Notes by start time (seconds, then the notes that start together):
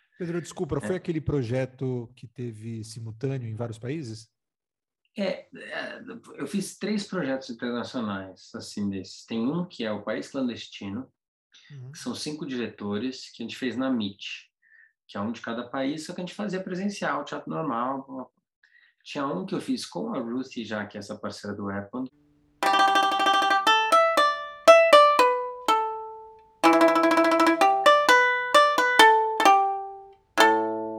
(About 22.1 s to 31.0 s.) Already playing: D3
22.63 G3 G4
22.73 G4
22.79 G4
22.88 G4
22.95 G4
23.03 G4
23.11 G4
23.19 G4
23.26 G4
23.33 G4
23.42 G4
23.50 G4
23.67 A4
23.92 E5
24.17 D5
24.68 E5
24.93 D5
25.19 B4
25.68 A4
26.64 E3 E4
26.73 E4
26.81 E4
26.88 E4
26.95 E4
27.03 E4
27.11 E4
27.17 E4
27.24 E4
27.31 E4
27.40 E4
27.46 E4
27.61 G4
27.86 D5
28.09 B4
28.54 D5
28.78 B4
28.99 A4
29.40 A4
29.45 G4
30.38 A2 A4